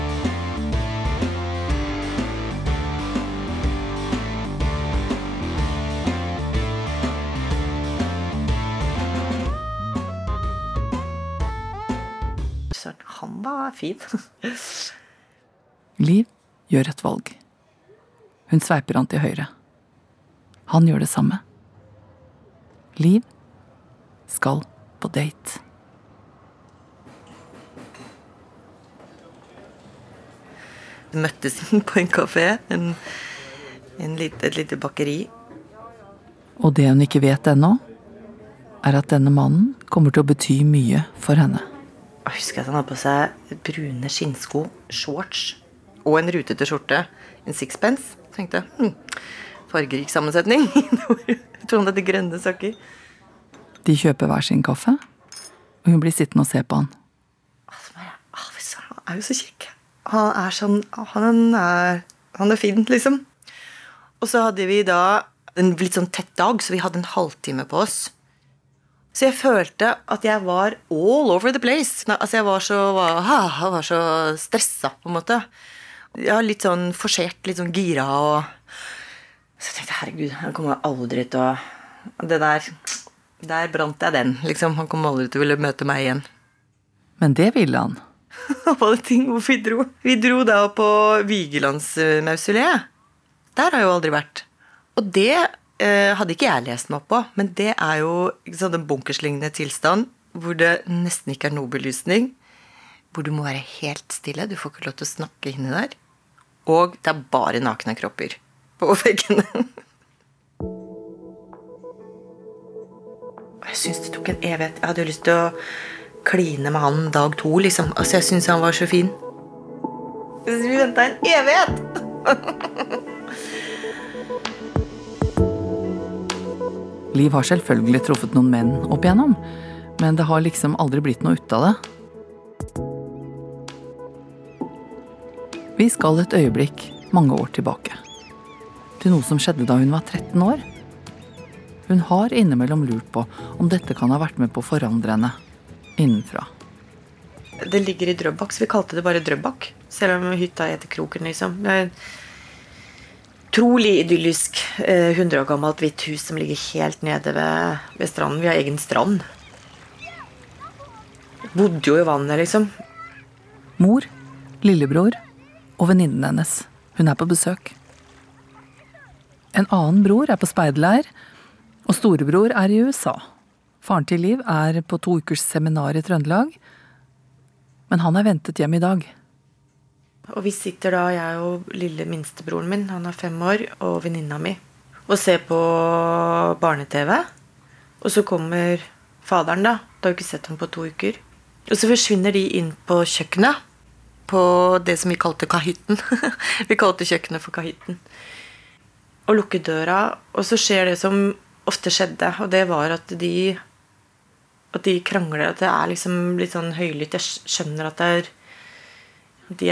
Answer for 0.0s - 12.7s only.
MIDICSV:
0, 0, Header, 1, 6, 480
1, 0, Start_track
1, 0, Tempo, 485830
1, 1676, Time_signature, 4, 2, 24, 8
1, 12575, End_track
2, 0, Start_track
2, 0, Title_t, "Harmonica"
2, 0, Program_c, 0, 22
2, 9346, Note_on_c, 0, 75, 87
2, 9823, Note_on_c, 0, 73, 91
2, 9838, Note_off_c, 0, 75, 0
2, 9981, Note_on_c, 0, 76, 85
2, 9996, Note_off_c, 0, 73, 0
2, 10142, Note_off_c, 0, 76, 0
2, 10158, Note_on_c, 0, 72, 62
2, 10158, Note_on_c, 0, 75, 89
2, 10229, Note_off_c, 0, 72, 0
2, 10632, Note_on_c, 0, 73, 86
2, 10647, Note_off_c, 0, 75, 0
2, 10789, Note_off_c, 0, 73, 0
2, 10794, Note_on_c, 0, 73, 87
2, 11239, Note_off_c, 0, 73, 0
2, 11265, Note_on_c, 0, 61, 56
2, 11265, Note_on_c, 0, 64, 56
2, 11265, Note_on_c, 0, 69, 80
2, 11325, Note_off_c, 0, 64, 0
2, 11341, Note_off_c, 0, 61, 0
2, 11569, Note_off_c, 0, 69, 0
2, 11592, Note_on_c, 0, 69, 81
2, 12193, Note_off_c, 0, 69, 0
2, 12575, End_track
3, 0, Start_track
3, 0, Title_t, "Tonewheel organ"
3, 0, Program_c, 1, 16
3, 0, Note_on_c, 1, 62, 69
3, 0, Note_on_c, 1, 69, 72
3, 0, Note_on_c, 1, 74, 73
3, 1164, Note_off_c, 1, 69, 0
3, 1165, Note_off_c, 1, 62, 0
3, 1167, Note_off_c, 1, 74, 0
3, 1192, Note_on_c, 1, 60, 66
3, 1193, Note_on_c, 1, 65, 61
3, 1193, Note_on_c, 1, 72, 66
3, 1659, Note_on_c, 1, 67, 70
3, 1659, Note_on_c, 1, 74, 71
3, 1665, Note_on_c, 1, 62, 77
3, 1669, Note_off_c, 1, 60, 0
3, 1669, Note_off_c, 1, 65, 0
3, 1669, Note_off_c, 1, 72, 0
3, 5459, Note_off_c, 1, 67, 0
3, 5459, Note_off_c, 1, 74, 0
3, 5462, Note_off_c, 1, 62, 0
3, 5493, Note_on_c, 1, 70, 72
3, 5493, Note_on_c, 1, 75, 67
3, 5499, Note_on_c, 1, 63, 60
3, 5649, Note_on_c, 1, 62, 73
3, 5651, Note_on_c, 1, 69, 73
3, 5654, Note_on_c, 1, 74, 70
3, 5659, Note_off_c, 1, 70, 0
3, 5659, Note_off_c, 1, 75, 0
3, 5662, Note_off_c, 1, 63, 0
3, 8820, Note_off_c, 1, 62, 0
3, 8821, Note_off_c, 1, 69, 0
3, 8822, Note_off_c, 1, 74, 0
3, 8860, Note_on_c, 1, 65, 61
3, 8862, Note_on_c, 1, 60, 61
3, 8864, Note_on_c, 1, 72, 70
3, 9336, Note_off_c, 1, 65, 0
3, 9337, Note_off_c, 1, 60, 0
3, 9338, Note_off_c, 1, 72, 0
3, 12575, End_track
4, 0, Start_track
4, 0, Title_t, "Distorted electric guitar"
4, 0, Program_c, 2, 30
4, 0, Note_on_c, 2, 50, 85
4, 0, Note_on_c, 2, 57, 90
4, 0, Note_on_c, 2, 62, 103
4, 227, Note_off_c, 2, 50, 0
4, 231, Note_on_c, 2, 53, 76
4, 232, Note_off_c, 2, 57, 0
4, 234, Note_off_c, 2, 62, 0
4, 237, Note_on_c, 2, 60, 87
4, 239, Note_on_c, 2, 65, 103
4, 545, Note_off_c, 2, 53, 0
4, 549, Note_on_c, 2, 50, 60
4, 550, Note_off_c, 2, 60, 0
4, 552, Note_off_c, 2, 65, 0
4, 554, Note_on_c, 2, 57, 69
4, 680, Note_off_c, 2, 50, 0
4, 682, Note_off_c, 2, 57, 0
4, 715, Note_on_c, 2, 57, 85
4, 716, Note_on_c, 2, 64, 102
4, 721, Note_on_c, 2, 69, 100
4, 1023, Note_off_c, 2, 57, 0
4, 1029, Note_on_c, 2, 50, 85
4, 1030, Note_off_c, 2, 64, 0
4, 1032, Note_off_c, 2, 69, 0
4, 1035, Note_on_c, 2, 57, 88
4, 1041, Note_on_c, 2, 62, 106
4, 1187, Note_off_c, 2, 50, 0
4, 1187, Note_on_c, 2, 53, 91
4, 1193, Note_off_c, 2, 57, 0
4, 1193, Note_on_c, 2, 60, 78
4, 1198, Note_off_c, 2, 62, 0
4, 1198, Note_on_c, 2, 65, 96
4, 1666, Note_off_c, 2, 53, 0
4, 1669, Note_off_c, 2, 60, 0
4, 1670, Note_on_c, 2, 43, 94
4, 1672, Note_off_c, 2, 65, 0
4, 1676, Note_on_c, 2, 50, 86
4, 1677, Note_on_c, 2, 55, 94
4, 2147, Note_off_c, 2, 43, 0
4, 2147, Note_off_c, 2, 50, 0
4, 2151, Note_off_c, 2, 55, 0
4, 2151, Note_on_c, 2, 45, 96
4, 2157, Note_on_c, 2, 52, 81
4, 2161, Note_on_c, 2, 57, 81
4, 2465, Note_off_c, 2, 45, 0
4, 2469, Note_off_c, 2, 52, 0
4, 2471, Note_off_c, 2, 57, 0
4, 2473, Note_on_c, 2, 43, 72
4, 2475, Note_on_c, 2, 50, 69
4, 2600, Note_off_c, 2, 43, 0
4, 2601, Note_off_c, 2, 50, 0
4, 2627, Note_on_c, 2, 50, 87
4, 2633, Note_on_c, 2, 57, 96
4, 2638, Note_on_c, 2, 62, 97
4, 2943, Note_off_c, 2, 50, 0
4, 2946, Note_off_c, 2, 57, 0
4, 2948, Note_off_c, 2, 62, 0
4, 2953, Note_on_c, 2, 43, 91
4, 2959, Note_on_c, 2, 50, 96
4, 2963, Note_on_c, 2, 55, 96
4, 3424, Note_off_c, 2, 43, 0
4, 3427, Note_off_c, 2, 50, 0
4, 3429, Note_off_c, 2, 55, 0
4, 3434, Note_on_c, 2, 40, 85
4, 3438, Note_on_c, 2, 47, 82
4, 3443, Note_on_c, 2, 52, 92
4, 3584, Note_off_c, 2, 40, 0
4, 3586, Note_off_c, 2, 47, 0
4, 3586, Note_off_c, 2, 52, 0
4, 3588, Note_on_c, 2, 43, 93
4, 3590, Note_on_c, 2, 50, 92
4, 3590, Note_on_c, 2, 55, 101
4, 4064, Note_off_c, 2, 43, 0
4, 4065, Note_off_c, 2, 50, 0
4, 4065, Note_off_c, 2, 55, 0
4, 4071, Note_on_c, 2, 45, 84
4, 4075, Note_on_c, 2, 52, 88
4, 4077, Note_on_c, 2, 57, 103
4, 4383, Note_off_c, 2, 45, 0
4, 4385, Note_off_c, 2, 52, 0
4, 4386, Note_off_c, 2, 57, 0
4, 4394, Note_on_c, 2, 43, 66
4, 4397, Note_on_c, 2, 50, 71
4, 4518, Note_off_c, 2, 43, 0
4, 4520, Note_off_c, 2, 50, 0
4, 4543, Note_on_c, 2, 50, 90
4, 4549, Note_on_c, 2, 57, 101
4, 4555, Note_on_c, 2, 62, 109
4, 4853, Note_off_c, 2, 50, 0
4, 4862, Note_off_c, 2, 57, 0
4, 4863, Note_on_c, 2, 43, 95
4, 4865, Note_off_c, 2, 62, 0
4, 4865, Note_on_c, 2, 50, 96
4, 4872, Note_on_c, 2, 55, 103
4, 5336, Note_off_c, 2, 43, 0
4, 5337, Note_off_c, 2, 50, 0
4, 5340, Note_off_c, 2, 55, 0
4, 5344, Note_on_c, 2, 40, 82
4, 5344, Note_on_c, 2, 47, 94
4, 5350, Note_on_c, 2, 52, 99
4, 5492, Note_off_c, 2, 47, 0
4, 5496, Note_on_c, 2, 50, 92
4, 5498, Note_off_c, 2, 40, 0
4, 5498, Note_off_c, 2, 52, 0
4, 5502, Note_on_c, 2, 57, 95
4, 5506, Note_on_c, 2, 62, 112
4, 5975, Note_off_c, 2, 50, 0
4, 5978, Note_off_c, 2, 57, 0
4, 5979, Note_on_c, 2, 53, 73
4, 5980, Note_off_c, 2, 62, 0
4, 5982, Note_on_c, 2, 60, 89
4, 5984, Note_on_c, 2, 65, 94
4, 6294, Note_off_c, 2, 53, 0
4, 6296, Note_off_c, 2, 60, 0
4, 6297, Note_off_c, 2, 65, 0
4, 6301, Note_on_c, 2, 50, 64
4, 6308, Note_on_c, 2, 57, 72
4, 6429, Note_off_c, 2, 50, 0
4, 6432, Note_off_c, 2, 57, 0
4, 6454, Note_on_c, 2, 57, 90
4, 6462, Note_on_c, 2, 64, 101
4, 6463, Note_on_c, 2, 69, 107
4, 6767, Note_off_c, 2, 57, 0
4, 6773, Note_on_c, 2, 50, 100
4, 6775, Note_off_c, 2, 64, 0
4, 6776, Note_off_c, 2, 69, 0
4, 6778, Note_on_c, 2, 57, 98
4, 6783, Note_on_c, 2, 62, 100
4, 7248, Note_off_c, 2, 50, 0
4, 7251, Note_off_c, 2, 57, 0
4, 7253, Note_off_c, 2, 62, 0
4, 7258, Note_on_c, 2, 48, 100
4, 7263, Note_on_c, 2, 55, 97
4, 7268, Note_on_c, 2, 60, 96
4, 7410, Note_off_c, 2, 48, 0
4, 7410, Note_off_c, 2, 55, 0
4, 7413, Note_on_c, 2, 57, 102
4, 7414, Note_on_c, 2, 50, 101
4, 7417, Note_off_c, 2, 60, 0
4, 7421, Note_on_c, 2, 62, 85
4, 7891, Note_off_c, 2, 50, 0
4, 7892, Note_off_c, 2, 57, 0
4, 7895, Note_on_c, 2, 53, 90
4, 7896, Note_off_c, 2, 62, 0
4, 7902, Note_on_c, 2, 60, 79
4, 7903, Note_on_c, 2, 65, 92
4, 8211, Note_off_c, 2, 53, 0
4, 8214, Note_off_c, 2, 60, 0
4, 8215, Note_off_c, 2, 65, 0
4, 8216, Note_on_c, 2, 50, 66
4, 8221, Note_on_c, 2, 57, 77
4, 8345, Note_off_c, 2, 50, 0
4, 8348, Note_off_c, 2, 57, 0
4, 8375, Note_on_c, 2, 57, 95
4, 8381, Note_on_c, 2, 64, 109
4, 8383, Note_on_c, 2, 69, 96
4, 8691, Note_off_c, 2, 57, 0
4, 8694, Note_off_c, 2, 64, 0
4, 8695, Note_off_c, 2, 69, 0
4, 8699, Note_on_c, 2, 50, 83
4, 8701, Note_on_c, 2, 57, 95
4, 8704, Note_on_c, 2, 62, 99
4, 8846, Note_off_c, 2, 50, 0
4, 8850, Note_off_c, 2, 57, 0
4, 8850, Note_on_c, 2, 53, 84
4, 8854, Note_on_c, 2, 60, 94
4, 8855, Note_off_c, 2, 62, 0
4, 8859, Note_on_c, 2, 65, 86
4, 9331, Note_off_c, 2, 53, 0
4, 9333, Note_off_c, 2, 60, 0
4, 9335, Note_off_c, 2, 65, 0
4, 12575, End_track
5, 0, Start_track
5, 0, Title_t, "Fingered electric bass"
5, 0, Program_c, 3, 33
5, 0, Note_on_c, 3, 38, 99
5, 202, Note_off_c, 3, 38, 0
5, 227, Note_on_c, 3, 41, 95
5, 532, Note_off_c, 3, 41, 0
5, 550, Note_on_c, 3, 38, 77
5, 700, Note_off_c, 3, 38, 0
5, 715, Note_on_c, 3, 45, 91
5, 1016, Note_off_c, 3, 45, 0
5, 1041, Note_on_c, 3, 38, 97
5, 1181, Note_off_c, 3, 38, 0
5, 1187, Note_on_c, 3, 41, 87
5, 1637, Note_off_c, 3, 41, 0
5, 1675, Note_on_c, 3, 31, 95
5, 2121, Note_off_c, 3, 31, 0
5, 2148, Note_on_c, 3, 33, 99
5, 2451, Note_off_c, 3, 33, 0
5, 2475, Note_on_c, 3, 31, 77
5, 2621, Note_off_c, 3, 31, 0
5, 2629, Note_on_c, 3, 38, 82
5, 2931, Note_off_c, 3, 38, 0
5, 2956, Note_on_c, 3, 31, 93
5, 3401, Note_off_c, 3, 31, 0
5, 3442, Note_on_c, 3, 28, 82
5, 3584, Note_off_c, 3, 28, 0
5, 3591, Note_on_c, 3, 31, 87
5, 4036, Note_off_c, 3, 31, 0
5, 4067, Note_on_c, 3, 33, 91
5, 4368, Note_off_c, 3, 33, 0
5, 4393, Note_on_c, 3, 31, 78
5, 4538, Note_off_c, 3, 31, 0
5, 4546, Note_on_c, 3, 38, 91
5, 4847, Note_off_c, 3, 38, 0
5, 4875, Note_on_c, 3, 31, 87
5, 5318, Note_off_c, 3, 31, 0
5, 5346, Note_on_c, 3, 28, 86
5, 5493, Note_off_c, 3, 28, 0
5, 5510, Note_on_c, 3, 38, 91
5, 5953, Note_off_c, 3, 38, 0
5, 5982, Note_on_c, 3, 41, 98
5, 6283, Note_off_c, 3, 41, 0
5, 6305, Note_on_c, 3, 38, 77
5, 6451, Note_off_c, 3, 38, 0
5, 6463, Note_on_c, 3, 45, 97
5, 6763, Note_off_c, 3, 45, 0
5, 6787, Note_on_c, 3, 38, 102
5, 7232, Note_off_c, 3, 38, 0
5, 7264, Note_on_c, 3, 36, 84
5, 7410, Note_off_c, 3, 36, 0
5, 7421, Note_on_c, 3, 38, 96
5, 7867, Note_off_c, 3, 38, 0
5, 7904, Note_on_c, 3, 41, 91
5, 8202, Note_off_c, 3, 41, 0
5, 8226, Note_on_c, 3, 38, 78
5, 8371, Note_off_c, 3, 38, 0
5, 8377, Note_on_c, 3, 45, 86
5, 8679, Note_off_c, 3, 45, 0
5, 8702, Note_on_c, 3, 38, 89
5, 8849, Note_off_c, 3, 38, 0
5, 8861, Note_on_c, 3, 41, 86
5, 9308, Note_off_c, 3, 41, 0
5, 9343, Note_on_c, 3, 33, 77
5, 9668, Note_on_c, 3, 45, 73
5, 9683, Note_off_c, 3, 33, 0
5, 9824, Note_on_c, 3, 42, 82
5, 9838, Note_off_c, 3, 45, 0
5, 10469, Note_on_c, 3, 33, 78
5, 10484, Note_off_c, 3, 42, 0
5, 10605, Note_off_c, 3, 33, 0
5, 10629, Note_on_c, 3, 45, 81
5, 10761, Note_off_c, 3, 45, 0
5, 10790, Note_on_c, 3, 40, 75
5, 11332, Note_off_c, 3, 40, 0
5, 11431, Note_on_c, 3, 30, 63
5, 11634, Note_off_c, 3, 30, 0
5, 11747, Note_on_c, 3, 33, 79
5, 11885, Note_off_c, 3, 33, 0
5, 12073, Note_on_c, 3, 30, 77
5, 12207, Note_off_c, 3, 30, 0
5, 12229, Note_on_c, 3, 37, 85
5, 12571, Note_off_c, 3, 37, 0
5, 12575, End_track
6, 0, Start_track
6, 0, Title_t, "Drums"
6, 89, Note_on_c, 9, 46, 61
6, 187, Note_off_c, 9, 46, 0
6, 239, Note_on_c, 9, 46, 77
6, 245, Note_on_c, 9, 38, 104
6, 337, Note_off_c, 9, 46, 0
6, 343, Note_off_c, 9, 38, 0
6, 564, Note_on_c, 9, 46, 61
6, 663, Note_off_c, 9, 46, 0
6, 713, Note_on_c, 9, 46, 74
6, 716, Note_on_c, 9, 36, 111
6, 812, Note_off_c, 9, 46, 0
6, 815, Note_off_c, 9, 36, 0
6, 1039, Note_on_c, 9, 36, 80
6, 1039, Note_on_c, 9, 46, 53
6, 1137, Note_off_c, 9, 46, 0
6, 1138, Note_off_c, 9, 36, 0
6, 1198, Note_on_c, 9, 46, 66
6, 1204, Note_on_c, 9, 38, 105
6, 1297, Note_off_c, 9, 46, 0
6, 1303, Note_off_c, 9, 38, 0
6, 1527, Note_on_c, 9, 46, 57
6, 1626, Note_off_c, 9, 46, 0
6, 1675, Note_on_c, 9, 36, 104
6, 1679, Note_on_c, 9, 49, 88
6, 1774, Note_off_c, 9, 36, 0
6, 1778, Note_off_c, 9, 49, 0
6, 1998, Note_on_c, 9, 46, 60
6, 2096, Note_off_c, 9, 46, 0
6, 2151, Note_on_c, 9, 46, 75
6, 2157, Note_on_c, 9, 38, 104
6, 2250, Note_off_c, 9, 46, 0
6, 2256, Note_off_c, 9, 38, 0
6, 2479, Note_on_c, 9, 46, 61
6, 2578, Note_off_c, 9, 46, 0
6, 2627, Note_on_c, 9, 46, 71
6, 2632, Note_on_c, 9, 36, 104
6, 2725, Note_off_c, 9, 46, 0
6, 2731, Note_off_c, 9, 36, 0
6, 2953, Note_on_c, 9, 46, 59
6, 3052, Note_off_c, 9, 46, 0
6, 3111, Note_on_c, 9, 46, 73
6, 3117, Note_on_c, 9, 38, 97
6, 3210, Note_off_c, 9, 46, 0
6, 3215, Note_off_c, 9, 38, 0
6, 3433, Note_on_c, 9, 46, 61
6, 3532, Note_off_c, 9, 46, 0
6, 3589, Note_on_c, 9, 46, 76
6, 3592, Note_on_c, 9, 36, 114
6, 3687, Note_off_c, 9, 46, 0
6, 3690, Note_off_c, 9, 36, 0
6, 3914, Note_on_c, 9, 46, 69
6, 4013, Note_off_c, 9, 46, 0
6, 4068, Note_on_c, 9, 46, 74
6, 4074, Note_on_c, 9, 38, 103
6, 4167, Note_off_c, 9, 46, 0
6, 4173, Note_off_c, 9, 38, 0
6, 4392, Note_on_c, 9, 46, 60
6, 4491, Note_off_c, 9, 46, 0
6, 4545, Note_on_c, 9, 46, 81
6, 4550, Note_on_c, 9, 36, 110
6, 4643, Note_off_c, 9, 46, 0
6, 4648, Note_off_c, 9, 36, 0
6, 4874, Note_on_c, 9, 36, 78
6, 4879, Note_on_c, 9, 46, 55
6, 4973, Note_off_c, 9, 36, 0
6, 4978, Note_off_c, 9, 46, 0
6, 5037, Note_on_c, 9, 46, 76
6, 5043, Note_on_c, 9, 38, 110
6, 5136, Note_off_c, 9, 46, 0
6, 5142, Note_off_c, 9, 38, 0
6, 5359, Note_on_c, 9, 46, 58
6, 5458, Note_off_c, 9, 46, 0
6, 5511, Note_on_c, 9, 36, 100
6, 5515, Note_on_c, 9, 46, 83
6, 5610, Note_off_c, 9, 36, 0
6, 5614, Note_off_c, 9, 46, 0
6, 5831, Note_on_c, 9, 46, 58
6, 5930, Note_off_c, 9, 46, 0
6, 5991, Note_on_c, 9, 46, 75
6, 5997, Note_on_c, 9, 38, 108
6, 6090, Note_off_c, 9, 46, 0
6, 6095, Note_off_c, 9, 38, 0
6, 6313, Note_on_c, 9, 46, 60
6, 6411, Note_off_c, 9, 46, 0
6, 6466, Note_on_c, 9, 36, 99
6, 6468, Note_on_c, 9, 46, 77
6, 6565, Note_off_c, 9, 36, 0
6, 6567, Note_off_c, 9, 46, 0
6, 6783, Note_on_c, 9, 46, 57
6, 6882, Note_off_c, 9, 46, 0
6, 6941, Note_on_c, 9, 46, 72
6, 6947, Note_on_c, 9, 38, 106
6, 7040, Note_off_c, 9, 46, 0
6, 7046, Note_off_c, 9, 38, 0
6, 7266, Note_on_c, 9, 46, 62
6, 7364, Note_off_c, 9, 46, 0
6, 7415, Note_on_c, 9, 46, 81
6, 7421, Note_on_c, 9, 36, 115
6, 7514, Note_off_c, 9, 46, 0
6, 7520, Note_off_c, 9, 36, 0
6, 7742, Note_on_c, 9, 46, 61
6, 7841, Note_off_c, 9, 46, 0
6, 7897, Note_on_c, 9, 46, 80
6, 7903, Note_on_c, 9, 38, 104
6, 7996, Note_off_c, 9, 46, 0
6, 8002, Note_off_c, 9, 38, 0
6, 8224, Note_on_c, 9, 46, 61
6, 8323, Note_off_c, 9, 46, 0
6, 8376, Note_on_c, 9, 46, 80
6, 8381, Note_on_c, 9, 36, 109
6, 8474, Note_off_c, 9, 46, 0
6, 8480, Note_off_c, 9, 36, 0
6, 8700, Note_on_c, 9, 46, 60
6, 8703, Note_on_c, 9, 36, 75
6, 8799, Note_off_c, 9, 46, 0
6, 8802, Note_off_c, 9, 36, 0
6, 8867, Note_on_c, 9, 38, 58
6, 8966, Note_off_c, 9, 38, 0
6, 9030, Note_on_c, 9, 38, 73
6, 9129, Note_off_c, 9, 38, 0
6, 9192, Note_on_c, 9, 38, 96
6, 9271, Note_off_c, 9, 38, 0
6, 9271, Note_on_c, 9, 38, 79
6, 9344, Note_on_c, 9, 36, 94
6, 9344, Note_on_c, 9, 46, 46
6, 9370, Note_off_c, 9, 38, 0
6, 9442, Note_off_c, 9, 36, 0
6, 9443, Note_off_c, 9, 46, 0
6, 9829, Note_on_c, 9, 46, 47
6, 9835, Note_on_c, 9, 38, 96
6, 9928, Note_off_c, 9, 46, 0
6, 9934, Note_off_c, 9, 38, 0
6, 10150, Note_on_c, 9, 36, 82
6, 10249, Note_off_c, 9, 36, 0
6, 10307, Note_on_c, 9, 36, 70
6, 10312, Note_on_c, 9, 46, 44
6, 10406, Note_off_c, 9, 36, 0
6, 10411, Note_off_c, 9, 46, 0
6, 10630, Note_on_c, 9, 36, 83
6, 10729, Note_off_c, 9, 36, 0
6, 10785, Note_on_c, 9, 46, 44
6, 10791, Note_on_c, 9, 38, 97
6, 10884, Note_off_c, 9, 46, 0
6, 10890, Note_off_c, 9, 38, 0
6, 11260, Note_on_c, 9, 46, 52
6, 11266, Note_on_c, 9, 36, 99
6, 11359, Note_off_c, 9, 46, 0
6, 11365, Note_off_c, 9, 36, 0
6, 11744, Note_on_c, 9, 46, 46
6, 11750, Note_on_c, 9, 38, 103
6, 11843, Note_off_c, 9, 46, 0
6, 11849, Note_off_c, 9, 38, 0
6, 12071, Note_on_c, 9, 36, 69
6, 12170, Note_off_c, 9, 36, 0
6, 12229, Note_on_c, 9, 46, 42
6, 12230, Note_on_c, 9, 36, 70
6, 12328, Note_off_c, 9, 46, 0
6, 12329, Note_off_c, 9, 36, 0
6, 12575, End_track
0, 0, End_of_file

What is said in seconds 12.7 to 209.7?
søren, han var fin. Liv gjør et valg. Hun sveiper han til høyre. Han gjør det samme. Liv skal på date. Møttes på en kafé, en, en lite, et lite bakeri. Og det hun ikke vet ennå, er at denne mannen kommer til å bety mye for henne. Jeg husker at han hadde på seg brune skinnsko, shorts og en rutete skjorte. En sixpence. Tenkte hm, fargerik sammensetning. Tror han hadde grønne sokker. De kjøper hver sin kaffe, og hun blir sittende og se på han. Han er jo så kjekk. Han er sånn Han er, han er fin, liksom. Og så hadde vi da en litt sånn tett dag, så vi hadde en halvtime på oss. Så jeg følte at jeg var all over the place. Altså Jeg var så, var, var så stressa, på en måte. Ja, litt sånn forsert, litt sånn gira og Så jeg tenkte herregud, han kommer aldri til å Det der Der brant jeg den, liksom. Han kommer aldri til å ville møte meg igjen. Men det ville han. Alle ting hvorfor vi dro. Vi dro da på Vigelandsmausoleet. Der har jeg jo aldri vært. Og det eh, hadde ikke jeg lest meg opp på, men det er jo sant, en bunkerslignende tilstand hvor det nesten ikke er noe belysning. Hvor du må være helt stille. Du får ikke lov til å snakke inni der. Og det er bare nakne kropper på veggene. Jeg syns det tok en evighet. Jeg hadde jo lyst til å kline med han dag to, liksom. Altså, jeg syns han var så fin. Vi venta en evighet! Liv har selvfølgelig truffet noen menn opp igjennom, men det har liksom aldri blitt noe ut av det. Vi skal et øyeblikk mange år tilbake. Til noe som skjedde da hun var 13 år. Hun har innimellom lurt på om dette kan ha vært med på å forandre henne innenfra. Det ligger i Drøbak, så vi kalte det bare Drøbak. Selv om hytta heter Kroken, liksom. Er utrolig idyllisk. eh, 100 år gammelt hvitt hus som ligger helt nede ved, ved stranden. Vi har egen strand. Bodde jo i vannet, liksom. Mor, lillebror og venninnen hennes. Hun er på besøk. En annen bror er på speiderleir, og storebror er i USA. Faren til Liv er på to ukers seminar i Trøndelag, men han er ventet hjem i dag. Og vi sitter da, jeg og lille minstebroren min, han er fem år, og venninna mi, og ser på barne-TV. Og så kommer faderen, da. Du har jo ikke sett ham på to uker. Og så forsvinner de inn på kjøkkenet. På det som vi kalte kahytten. vi kalte kjøkkenet for kahytten. Og lukker døra, og så skjer det som ofte skjedde, og det var at de at de krangler. At det er liksom litt sånn høylytt. Jeg skjønner at det er de